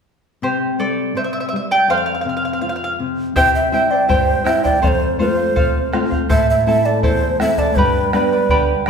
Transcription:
0.42 nylon-string guitar C3, charango G4 C5
0.79 nylon-string guitar G3, charango A4 D5
1.15 nylon-string guitar C3, charango C5 E5
1.24 charango E5
1.33 charango E5
1.40 charango E5
1.49 charango E5
1.53 nylon-string guitar G3, charango E5
1.71 charango D5 G5
1.88 nylon-string guitar F2, charango C5 F5
1.97 charango F5
2.06 charango F5
2.15 charango F5
2.21 charango F5
2.25 nylon-string guitar C3, charango F5
2.37 charango F5
2.45 charango F5
2.53 charango F5
2.61 nylon-string guitar F4, charango F5
2.69 charango F5
2.76 charango F5
2.84 charango F5
3.00 nylon-string guitar C3
3.36 nylon-string guitar C3, charango E4 G4 C5 E5 G5, quena G5, bombo low
3.55 quena E5
3.72 nylon-string guitar G3 C4 E4, charango E4 C5 E5 G5, quena E5
3.91 charango E4 C5 G5, quena D5
4.08 nylon-string guitar G2, charango E4 G4 C5 E5 G5, quena C5, bombo low
4.44 nylon-string guitar G3 C4 E4, charango E4 C5 E5 G5, quena E5, bombo rim
4.64 charango E4 C5 G5, quena D5, bombo low
4.82 nylon-string guitar F2, charango A4 C5 F5, quena D5, bombo low
4.88 quena C5
5.19 nylon-string guitar A3 C4 F4, charango A4 C5 F5, quena C5
5.36 charango C5 F5
5.56 nylon-string guitar C3, charango A4 C5 F5, bombo low
5.92 nylon-string guitar A3 C4 F4, charango A4 C5 F5, bombo rim
6.11 charango C5 F5, bombo low
6.29 nylon-string guitar A2, charango E4 A4 C5 E5 A5, quena E5, bombo low
6.50 quena E5
6.66 nylon-string guitar A3 C4 E4, charango E4 A4 E5 A5, quena E5
6.85 charango E4 A4 A5, quena D5
7.03 nylon-string guitar E2, charango E4 A4 C5 E5 A5, quena C5, bombo low
7.39 nylon-string guitar A3 C4 E4, charango E4 A4 E5 A5, quena E5, bombo rim
7.58 charango E4 A4 A5, quena D5, bombo low
7.76 nylon-string guitar G2, charango G4 B4 D5 G5 B5, quena B4, bombo low
8.13 nylon-string guitar G3 B3 D4, charango B4 D5 G5 B5, quena B4, bombo rim
8.33 charango B4 D5 B5
8.49 nylon-string guitar D3, charango G4 B4 D5 G5 B5, bombo low

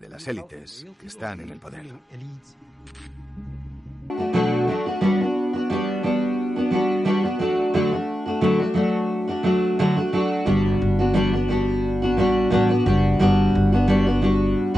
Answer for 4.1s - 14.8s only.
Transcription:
4.17 steel-string acoustic guitar A3 D4 F#4
4.33 steel-string acoustic guitar B2 F#3 A3 D4 F#4
4.67 steel-string acoustic guitar F#3 A3 D4 F#4
4.86 steel-string acoustic guitar A3 D4 F#4
5.01 steel-string acoustic guitar G3 B3 D4 F#4
5.21 steel-string acoustic guitar B3 D4 F#4
5.53 steel-string acoustic guitar B3 D4 F#4
5.70 steel-string acoustic guitar G3 B3 D4 F#4
6.03 steel-string acoustic guitar G3 B3 D4 F#4
6.56 steel-string acoustic guitar B3 D4 F#4
6.71 steel-string acoustic guitar G3 B3 D4 F#4
7.05 steel-string acoustic guitar G3 B3 D4 F#4
7.23 steel-string acoustic guitar B3 D4 F#4
7.39 steel-string acoustic guitar F#3 A3 D4 F#4
7.74 steel-string acoustic guitar D3 F#3 A3 D4 F#4
7.92 steel-string acoustic guitar A3 D4 F#4
8.26 steel-string acoustic guitar A3 D4 F#4
8.41 steel-string acoustic guitar D3 F#3 A3 D4 F#4
8.59 steel-string acoustic guitar A3 D4 F#4
8.74 steel-string acoustic guitar F#3 A3 D4 F#4
9.28 steel-string acoustic guitar A3 D4 F#4
9.43 steel-string acoustic guitar F#3 A3 D4 F#4
9.79 steel-string acoustic guitar D3 F#3 A3 D4 F#4
9.96 steel-string acoustic guitar A3 D4 F#4
10.13 steel-string acoustic guitar F#3 A3 D4 F#4
10.46 upright bass G1, steel-string acoustic guitar G3 B3 D4 F#4
10.82 upright bass G1
10.99 steel-string acoustic guitar B3 D4 F#4
11.14 steel-string acoustic guitar G3 B3 D4 F#4
11.33 steel-string acoustic guitar B3 D4 F#4
11.48 steel-string acoustic guitar G3 B3 D4 F#4
12.02 steel-string acoustic guitar B3 D4 F#4
12.17 upright bass A1, steel-string acoustic guitar G3 B3 D4 F#4
12.50 upright bass A1, steel-string acoustic guitar G3 B3 D4 F#4
12.69 steel-string acoustic guitar B3 D4 F#4
12.86 upright bass F#1, steel-string acoustic guitar G3 B3 D4 F#4
13.19 upright bass G1, steel-string acoustic guitar G3 B3 D4 F#4
13.55 upright bass G1
13.72 steel-string acoustic guitar B3 D4 F#4
13.88 steel-string acoustic guitar G3 B3 D4 F#4
14.06 steel-string acoustic guitar B3 D4 F#4
14.22 steel-string acoustic guitar G3 B3 D4 F#4
14.74 steel-string acoustic guitar F#4

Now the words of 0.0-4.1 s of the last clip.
de las élites que están en el poder.